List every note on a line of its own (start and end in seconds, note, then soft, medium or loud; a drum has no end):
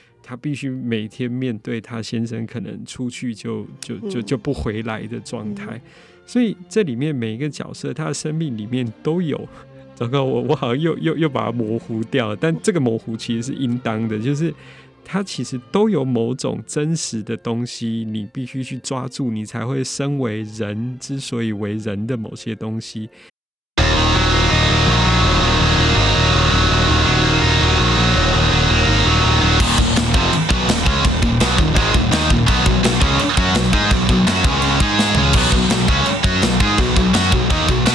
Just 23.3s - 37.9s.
23.78 23.95 D#1 medium
23.78 25.23 D#2 medium
23.97 24.13 D#1 medium
23.97 24.87 D#3 medium
24.14 24.47 D#1 medium
24.14 24.68 F#3 medium
24.32 25.77 A#3 medium
24.51 24.67 D#1 medium
24.51 25.96 D#4 medium
24.68 24.86 D#1 medium
24.68 25.04 F#3 medium
24.87 25.03 A#1 medium
24.87 25.40 D#3 medium
25.04 25.22 A#1 medium
25.04 25.59 F#3 medium
25.23 25.39 D#1 medium
25.23 26.69 D#2 medium
25.40 25.58 D#1 medium
25.40 26.31 D#3 medium
25.59 25.76 D#1 medium
25.59 26.14 F#3 medium
25.77 25.94 D#1 medium
25.77 27.23 A#3 medium
25.96 26.12 G#1 medium
25.96 27.41 D#4 medium
26.14 26.32 D#1 medium
26.14 26.51 F#3 medium
26.32 26.49 D#1 medium
26.32 26.86 D#3 medium
26.51 26.67 D#1 medium
26.51 27.04 F#3 medium
26.70 26.86 D#1 medium
26.70 28.14 D#2 medium
26.87 27.05 D#1 medium
26.87 27.77 D#3 medium
27.05 27.38 D#1 medium
27.05 27.60 F#3 medium
27.23 28.68 A#3 medium
27.41 27.58 D#1 medium
27.41 28.32 D#4 medium
27.60 27.77 D#1 medium
27.60 27.96 F#3 medium
27.77 27.95 A#1 medium
27.77 28.31 D#3 medium
27.97 28.13 A#1 medium
27.97 28.50 F#3 medium
28.14 28.31 D#1 medium
28.14 29.05 D#2 medium
28.32 28.49 D#1 medium
28.32 29.22 D#3 medium
28.51 28.67 D#1 medium
28.51 29.04 F#3 medium
28.69 28.85 D#1 medium
28.69 29.59 A#3 medium
28.87 29.03 G#1 medium
28.87 29.60 D#4 medium
29.05 29.21 D#1 medium
29.05 29.41 F#3 medium
29.23 29.40 D#1 medium
29.23 29.59 D#3 medium
29.42 29.58 D#1 medium
29.42 29.60 F#3 medium
29.59 29.76 D#1 medium
29.59 29.77 D#2 medium
29.59 29.77 A#2 loud
29.59 29.77 D#3 loud
29.59 kick loud
29.59 crash loud
29.59 china medium
29.78 29.95 D#1 medium
29.78 29.92 D#2 medium
29.78 29.93 A#2 medium
29.78 kick medium
29.96 30.13 D#1 medium
29.96 30.10 D#2 medium
29.96 30.10 A#2 medium
29.96 snare loud
29.96 china medium
30.13 30.31 F1 medium
30.13 30.31 F2 medium
30.13 30.31 C3 loud
30.13 30.31 F3 loud
30.13 kick loud
30.31 muted distorted electric guitar stroke medium
30.31 muted picked electric bass stroke soft
30.31 china medium
30.49 30.67 B1 loud
30.49 30.67 B2 medium
30.49 30.67 F#3 medium
30.49 30.67 B3 medium
30.49 kick loud
30.67 30.84 D#1 medium
30.67 30.82 D#2 medium
30.67 30.83 A#2 medium
30.67 snare loud
30.67 china medium
30.86 31.03 C#2 medium
30.86 31.03 C#3 medium
30.86 31.04 G#3 loud
30.86 31.04 C#4 medium
30.86 kick loud
31.05 31.21 D#1 medium
31.05 31.19 D#2 medium
31.05 31.19 A#2 medium
31.05 kick loud
31.05 china medium
31.22 31.39 D#1 medium
31.22 31.36 D#2 medium
31.22 31.36 A#2 medium
31.22 kick medium
31.40 31.57 B1 medium
31.40 31.57 B2 loud
31.40 31.58 F#3 medium
31.40 31.58 B3 medium
31.40 snare loud
31.40 china medium
31.58 31.75 D#1 medium
31.58 31.72 D#2 medium
31.58 31.72 A#2 medium
31.58 kick loud
31.75 31.93 G#1 loud
31.75 31.93 G#2 loud
31.75 31.93 D#3 loud
31.75 31.93 G#3 loud
31.75 kick loud
31.75 china medium
31.94 32.10 D#1 medium
31.94 32.08 D#2 medium
31.94 32.08 A#2 medium
31.94 kick medium
32.11 32.28 D#2 medium
32.11 32.28 D#3 loud
32.11 32.29 A#3 loud
32.11 32.30 D#4 loud
32.11 snare loud
32.11 china medium
32.28 32.47 D#1 medium
32.28 32.43 D#2 medium
32.28 32.43 A#2 medium
32.28 kick medium
32.46 32.65 B1 loud
32.46 32.63 B2 loud
32.46 32.64 F#3 loud
32.46 32.65 B3 loud
32.46 kick loud
32.46 china medium
32.64 32.83 B1 medium
32.64 32.79 B2 medium
32.64 32.80 F#3 medium
32.64 kick medium
32.83 33.01 B1 medium
32.83 32.98 B2 medium
32.83 32.98 F#3 medium
32.83 snare loud
32.83 china medium
33.00 33.18 C#2 loud
33.00 33.18 C#3 loud
33.00 33.19 G#3 loud
33.00 33.19 C#4 loud
33.00 kick loud
33.19 muted picked electric bass stroke soft
33.19 muted distorted electric guitar stroke medium
33.19 china medium
33.37 33.53 F#2 medium
33.37 33.55 F#3 medium
33.37 33.55 C#4 medium
33.37 33.55 F#4 loud
33.37 kick loud
33.54 33.71 B1 medium
33.54 33.70 B2 medium
33.54 33.70 F#3 medium
33.54 snare loud
33.54 china medium
33.73 33.90 G#2 medium
33.73 33.91 G#3 medium
33.73 33.91 D#4 medium
33.73 33.91 G#4 medium
33.73 kick loud
33.91 34.08 B1 medium
33.91 34.06 B2 medium
33.91 34.06 F#3 medium
33.91 kick medium
33.91 china medium
34.09 34.26 B1 medium
34.09 34.24 B2 medium
34.09 34.24 F#3 medium
34.09 kick medium
34.27 34.44 F#2 loud
34.27 34.44 F#3 medium
34.27 34.45 C#4 loud
34.27 34.45 F#4 loud
34.27 snare loud
34.27 china medium
34.44 34.78 C#2 medium
34.44 34.81 C#3 medium
34.44 34.80 G#3 medium
34.44 34.81 C#4 loud
34.44 kick loud
34.62 china medium
34.80 35.14 G#2 medium
34.80 35.16 G#3 medium
34.80 35.17 D#4 medium
34.80 35.17 G#4 medium
34.80 kick loud
34.99 snare medium
35.15 35.33 C#2 medium
35.15 35.34 C#3 medium
35.15 35.35 G#3 medium
35.15 35.35 C#4 medium
35.15 floor tom medium
35.33 35.51 B1 loud
35.33 35.52 B2 medium
35.33 35.52 F#3 medium
35.33 35.53 B3 medium
35.33 kick loud
35.33 crash loud
35.33 china medium
35.52 35.68 B1 medium
35.52 35.67 B2 medium
35.52 35.68 F#3 medium
35.52 kick medium
35.69 35.87 B1 medium
35.69 35.85 B2 medium
35.69 35.86 F#3 medium
35.69 snare loud
35.69 china medium
35.88 36.05 C#2 loud
35.88 36.06 C#3 medium
35.88 36.06 G#3 medium
35.88 36.06 C#4 loud
35.88 kick loud
36.06 muted picked electric bass stroke soft
36.06 muted distorted electric guitar stroke medium
36.06 china medium
36.23 36.41 F#2 medium
36.23 36.42 F#3 medium
36.23 36.42 C#4 medium
36.23 36.42 F#4 medium
36.23 kick loud
36.42 36.59 B1 medium
36.42 36.57 B2 medium
36.42 36.57 F#3 medium
36.42 snare loud
36.42 china medium
36.60 36.77 G#2 medium
36.60 36.78 G#3 medium
36.60 36.78 D#4 medium
36.60 36.79 G#4 loud
36.60 kick loud
36.78 36.95 B1 medium
36.78 36.93 B2 medium
36.78 36.94 F#3 medium
36.78 kick medium
36.78 china medium
36.96 37.13 B1 medium
36.96 37.11 B2 medium
36.96 37.11 F#3 medium
36.96 kick medium
37.14 37.31 F#2 medium
37.14 37.32 F#3 medium
37.14 37.32 C#4 medium
37.14 37.32 F#4 medium
37.14 snare loud
37.14 china medium
37.32 37.49 B1 medium
37.32 37.47 B2 medium
37.32 37.47 F#3 medium
37.32 kick medium
37.50 37.67 D#2 medium
37.50 37.68 D#3 loud
37.50 37.68 A#3 loud
37.50 37.68 D#4 loud
37.50 kick loud
37.50 china medium
37.68 37.85 B1 medium
37.68 37.83 B2 medium
37.68 37.83 F#3 medium
37.68 kick loud
37.86 37.94 B2 medium
37.86 37.94 B3 loud
37.86 37.94 F#4 loud
37.86 37.94 B4 loud
37.86 snare loud
37.86 china medium